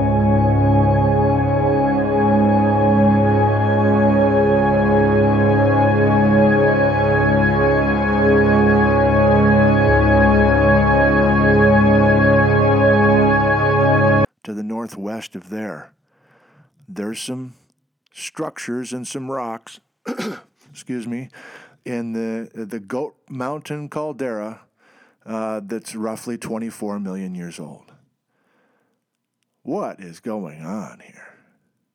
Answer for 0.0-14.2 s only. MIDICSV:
0, 0, Header, 1, 4, 480
1, 0, Start_track
1, 0, Tempo, 500000
1, 13679, End_track
2, 0, Start_track
2, 0, Title_t, "Analog synth pad"
2, 0, Program_c, 0, 89
2, 0, Note_on_c, 0, 56, 78
2, 0, Note_on_c, 0, 61, 55
2, 0, Note_on_c, 0, 73, 69
2, 0, Note_on_c, 0, 80, 69
2, 13679, Note_off_c, 0, 56, 0
2, 13679, Note_off_c, 0, 61, 0
2, 13679, Note_off_c, 0, 73, 0
2, 13679, Note_off_c, 0, 80, 0
2, 13679, End_track
3, 0, Start_track
3, 0, Title_t, "Kettle gongs"
3, 0, Program_c, 1, 14
3, 0, Note_on_c, 1, 44, 51
3, 4322, Note_off_c, 1, 44, 0
3, 9483, Note_on_c, 1, 37, 52
3, 13679, Note_off_c, 1, 37, 0
3, 13679, End_track
4, 0, Start_track
4, 0, Title_t, "Synth drone"
4, 0, Program_c, 2, 95
4, 0, Note_on_c, 2, 37, 71
4, 0, Note_on_c, 2, 44, 73
4, 13679, Note_off_c, 2, 37, 0
4, 13679, Note_off_c, 2, 44, 0
4, 13679, End_track
0, 0, End_of_file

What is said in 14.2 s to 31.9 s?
to the northwest of there. There's some structures and some rocks, excuse me, in the, the Goat Mountain Caldera uh, that's roughly 24 million years old. What is going on here?